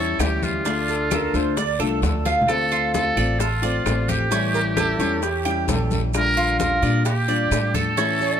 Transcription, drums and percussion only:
0.19 high bongo medium
0.19 low bongo medium
0.19 high conga soft
0.19 short guiro medium
0.19 claves medium
0.19 maracas medium
0.43 high conga medium
0.43 short guiro medium
0.43 maracas soft
0.65 high bongo medium
0.65 high conga soft
0.65 long guiro medium
0.65 maracas medium
0.88 high bongo soft
0.88 high conga soft
0.88 maracas soft
1.11 high bongo medium
1.11 high conga medium
1.11 short guiro medium
1.11 claves medium
1.11 maracas medium
1.34 high bongo soft
1.34 high conga soft
1.34 short guiro medium
1.34 maracas soft
1.57 high bongo medium
1.57 high conga soft
1.57 long guiro medium
1.57 maracas medium
1.80 high conga soft
1.80 claves medium
1.80 maracas soft
2.02 high bongo medium
2.02 low bongo medium
2.02 high conga medium
2.02 short guiro medium
2.02 maracas medium
2.25 high bongo soft
2.25 high conga medium
2.25 short guiro medium
2.25 maracas soft
2.42 low conga medium
2.48 high bongo medium
2.48 high conga soft
2.48 long guiro medium
2.48 claves medium
2.48 maracas medium
2.72 high conga soft
2.72 maracas soft
2.94 high bongo medium
2.94 high conga medium
2.94 short guiro medium
2.94 maracas medium
3.17 high conga soft
3.17 short guiro medium
3.17 claves medium
3.17 maracas soft
3.40 high bongo medium
3.40 high conga soft
3.40 long guiro medium
3.40 maracas medium
3.63 high conga soft
3.63 maracas soft
3.86 high bongo medium
3.86 low bongo medium
3.86 high conga soft
3.86 short guiro medium
3.86 claves medium
3.86 maracas medium
4.08 high conga medium
4.08 short guiro medium
4.08 maracas soft
4.31 high bongo medium
4.31 high conga soft
4.31 long guiro medium
4.31 maracas medium
4.54 high bongo soft
4.54 high conga soft
4.54 maracas soft
4.77 high bongo medium
4.77 high conga medium
4.77 short guiro medium
4.77 claves medium
4.77 maracas medium
5.00 high bongo soft
5.00 high conga soft
5.00 short guiro medium
5.00 maracas soft
5.22 high bongo medium
5.22 high conga soft
5.22 long guiro medium
5.22 maracas medium
5.45 high conga soft
5.45 claves medium
5.45 maracas soft
5.68 high bongo medium
5.68 low bongo medium
5.68 high conga medium
5.68 short guiro medium
5.68 maracas medium
5.91 high bongo soft
5.91 high conga medium
5.91 short guiro medium
5.91 maracas soft
6.14 high bongo medium
6.14 high conga soft
6.14 long guiro medium
6.14 claves medium
6.14 maracas medium
6.37 high conga soft
6.37 maracas soft
6.60 high bongo medium
6.60 high conga loud
6.60 short guiro medium
6.60 maracas medium
6.83 high conga soft
6.83 short guiro medium
6.83 claves medium
6.83 maracas soft
7.05 high bongo medium
7.05 high conga soft
7.05 long guiro medium
7.05 maracas medium
7.28 high conga soft
7.28 maracas soft
7.51 high bongo medium
7.51 low bongo medium
7.51 high conga soft
7.51 short guiro medium
7.51 claves medium
7.51 maracas medium
7.74 high conga medium
7.74 short guiro medium
7.74 maracas soft
7.97 high bongo medium
7.97 high conga soft
7.97 long guiro medium
7.97 maracas medium
8.20 high bongo soft
8.20 high conga soft
8.20 maracas soft

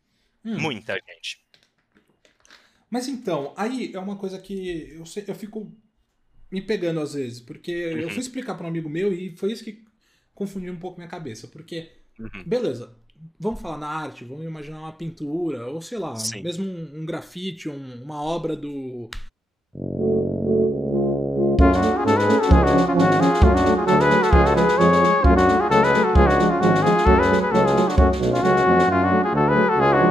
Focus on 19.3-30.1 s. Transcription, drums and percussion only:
21.59 kick medium
21.72 snare soft
21.81 snare soft
22.07 snare soft
22.19 snare soft
22.29 snare soft
22.42 snare soft
22.51 kick medium
22.66 snare soft
22.77 snare soft
22.98 snare soft
23.11 snare soft
23.21 snare soft
23.34 snare soft
23.42 kick loud
23.56 snare soft
23.65 snare soft
23.87 snare soft
23.99 snare soft
24.10 snare soft
24.22 snare soft
24.33 kick medium
24.45 snare soft
24.56 snare soft
24.68 snare soft
24.80 snare soft
24.92 snare soft
25.03 snare soft
25.24 kick medium
25.37 snare soft
25.48 snare soft
25.71 snare soft
25.83 snare soft
25.94 snare soft
26.15 kick medium
26.29 snare soft
26.39 snare soft
26.62 snare soft
26.74 snare soft
26.85 snare soft
26.97 snare soft
27.07 kick medium
27.22 snare soft
27.32 snare soft
27.54 snare soft
27.66 snare soft
27.76 snare soft
27.89 snare soft
27.98 kick medium
28.12 snare soft
28.22 snare soft
28.34 snare soft
28.44 snare soft
28.56 snare soft
28.79 snare soft

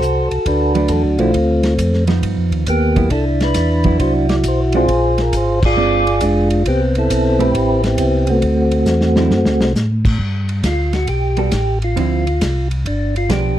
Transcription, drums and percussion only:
0.02 hi-hat pedal medium
0.31 ride soft
0.46 kick soft
0.46 ride medium
0.75 ride soft
0.88 kick soft
0.88 hi-hat pedal soft
0.88 ride medium
1.19 ride soft
1.34 kick soft
1.34 ride medium
1.63 snare medium
1.63 ride soft
1.78 kick soft
1.78 hi-hat pedal medium
1.78 ride medium
1.93 snare soft
2.07 snare soft
2.07 ride soft
2.23 kick soft
2.23 ride medium
2.52 ride soft
2.67 kick soft
2.67 hi-hat pedal soft
2.67 ride medium
2.96 kick soft
2.96 ride soft
3.10 kick soft
3.10 ride medium
3.41 snare medium
3.41 ride soft
3.54 kick soft
3.54 snare soft
3.54 hi-hat pedal medium
3.54 ride medium
3.84 kick medium
3.84 ride soft
4.00 kick soft
4.00 ride medium
4.29 snare medium
4.29 ride soft
4.44 kick soft
4.44 hi-hat pedal soft
4.44 ride medium
4.72 ride soft
4.88 kick soft
4.88 ride medium
5.18 snare soft
5.18 ride soft
5.33 kick soft
5.33 hi-hat pedal medium
5.33 ride medium
5.63 kick medium
5.63 crash medium
6.07 ride soft
6.21 kick soft
6.21 hi-hat pedal medium
6.21 ride medium
6.50 ride soft
6.66 kick soft
6.66 ride medium
6.95 ride soft
7.10 kick soft
7.10 hi-hat pedal medium
7.10 ride medium
7.40 ride soft
7.54 kick soft
7.54 ride medium
7.84 snare soft
7.84 ride soft
7.98 kick soft
7.98 hi-hat pedal soft
7.98 ride medium
8.27 ride soft
8.42 kick soft
8.42 ride medium
8.71 ride soft
8.86 snare medium
8.86 hi-hat pedal medium
9.01 snare medium
9.16 snare medium
9.31 snare medium
9.45 snare medium
9.61 snare medium
9.76 snare medium
9.76 hi-hat pedal medium
10.05 kick medium
10.05 crash medium
10.19 kick soft
10.49 ride soft
10.64 kick soft
10.64 snare medium
10.64 hi-hat pedal medium
10.64 ride medium
10.93 snare soft
10.93 ride soft
11.07 kick soft
11.07 ride medium
11.37 ride soft
11.52 kick soft
11.52 snare medium
11.52 hi-hat pedal medium
11.52 ride medium
11.82 ride soft
11.97 kick soft
11.97 ride medium
12.27 ride soft
12.41 kick soft
12.41 snare medium
12.41 hi-hat pedal medium
12.41 ride medium
12.71 ride soft
12.86 kick soft
12.86 ride medium
13.16 ride soft
13.30 kick soft
13.30 snare medium
13.30 hi-hat pedal soft
13.30 ride medium

